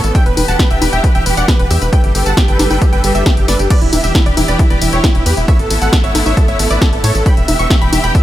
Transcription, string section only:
0.00 0.13 A3 medium
0.00 1.89 B3 medium
0.00 0.13 E4 medium
0.15 1.91 E3 medium
0.15 1.91 D4 medium
0.15 1.91 G4 medium
1.93 3.69 G3 medium
1.93 5.45 D4 medium
1.93 3.69 A4 medium
1.93 3.69 B4 medium
3.70 5.46 E3 medium
3.70 8.22 B3 medium
3.70 5.46 G4 medium
5.48 7.24 A3 medium
5.48 7.24 E4 medium
7.26 8.22 E3 medium
7.26 8.22 D4 medium
7.26 8.22 G4 loud

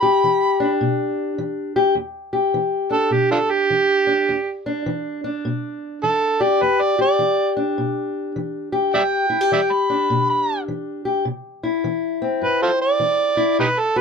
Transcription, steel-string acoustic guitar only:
0.00 0.18 E2 medium
0.00 1.75 G4 medium
0.24 0.76 E3 medium
0.60 1.94 D4 medium
0.81 1.34 B2 medium
1.38 1.92 E3 medium
1.76 1.94 G4 medium
1.95 2.49 E2 medium
2.33 5.83 G4 medium
2.54 3.08 E3 medium
2.90 4.06 D4 medium
3.10 3.65 B2 medium
3.70 4.24 E3 medium
4.07 4.32 D4 medium
4.29 4.82 E2 medium
4.66 5.24 D4 medium
4.86 5.40 E3 medium
5.24 6.65 D4 medium
5.45 5.98 B2 medium
6.03 6.57 E3 medium
6.40 6.98 G4 medium
6.62 7.15 E2 medium
6.99 8.72 G4 medium
7.19 7.73 E3 medium
7.57 8.91 D4 medium
7.78 8.31 B2 medium
8.36 8.89 E3 medium
8.72 9.29 G4 medium
8.94 9.47 E2 medium
9.30 9.41 E4 medium
9.41 11.04 G4 medium
9.52 10.06 E3 medium
9.90 11.24 D4 medium
10.10 10.64 B2 medium
10.68 11.22 E3 medium
11.05 11.24 G4 medium
11.25 11.80 C3 medium
11.63 13.36 E4 medium
11.84 12.38 E3 medium
12.22 13.57 C4 medium
12.42 12.96 G2 medium
13.00 13.54 E3 medium
13.37 13.59 E4 medium
13.59 14.01 B2 medium
13.96 14.01 F#4 medium

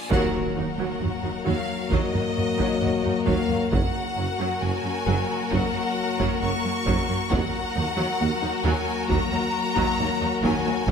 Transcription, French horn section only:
0.09 3.67 F#3 medium
0.09 3.66 A#3 medium
3.71 7.14 F#3 medium
3.71 7.14 A#3 medium
7.31 10.84 F#3 medium
7.31 10.84 A#3 medium
10.89 10.92 A#3 medium

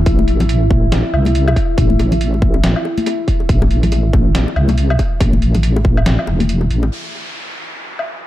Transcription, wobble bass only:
0.06 1.03 A1 loud
1.13 1.55 C2 loud
1.78 2.74 A1 loud
3.49 4.46 A1 loud
4.56 4.98 C2 loud
5.20 6.17 A1 loud
6.28 6.69 E1 medium
6.70 6.91 A1 loud

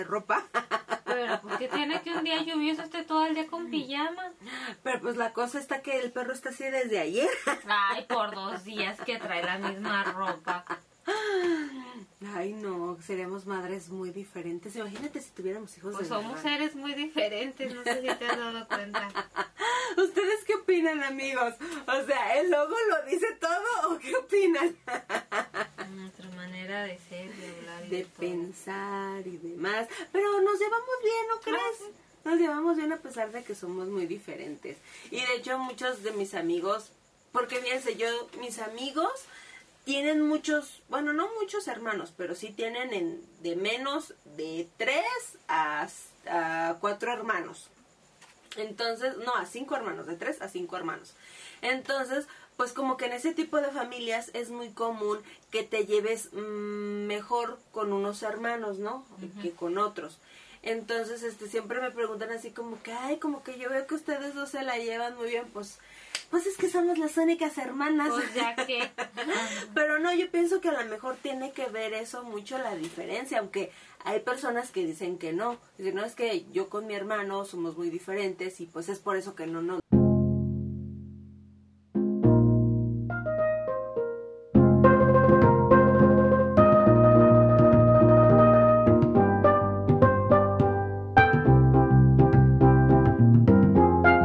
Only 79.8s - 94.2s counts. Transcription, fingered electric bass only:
79.92 82.20 F1 medium
82.24 84.51 A#1 medium
84.55 84.90 F1 loud
85.00 85.33 F1 medium
85.42 85.65 F1 medium
85.70 86.62 F1 medium
86.87 87.21 A#1 loud
87.30 87.63 A#1 medium
87.72 87.95 A#1 medium
88.02 88.93 A#1 medium
89.17 89.51 G1 medium
89.61 89.94 G1 medium
90.03 90.26 G1 medium
90.31 91.22 G1 medium
91.46 91.81 C2 loud
91.90 92.24 C2 medium
92.33 92.55 C2 medium
92.61 93.06 C2 medium
93.19 93.44 A#2 medium
93.48 93.73 G2 medium
93.76 94.11 F2 medium
94.21 94.25 F2 medium

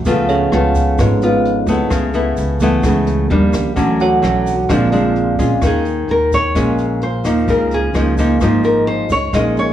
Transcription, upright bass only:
0.06 0.49 C#2 medium
0.51 0.95 C#2 medium
0.98 1.64 G#1 loud
1.66 1.78 C#2 medium
1.91 2.34 C#2 medium
2.38 2.81 C#2 medium
2.83 3.27 C#2 loud
3.30 3.52 D#2 loud
3.54 3.64 C#2 medium
3.76 4.20 D2 medium
4.22 4.66 B1 medium
4.69 5.35 A#1 loud
5.39 5.50 A#1 medium
5.62 6.05 D#2 medium
6.08 6.51 D#2 medium
6.55 7.20 A#1 medium
7.24 7.46 D#2 medium
7.48 7.91 C#2 medium
7.94 8.37 C#2 medium
8.40 9.06 G#1 medium
9.10 9.31 C#2 medium
9.33 9.73 A#1 medium

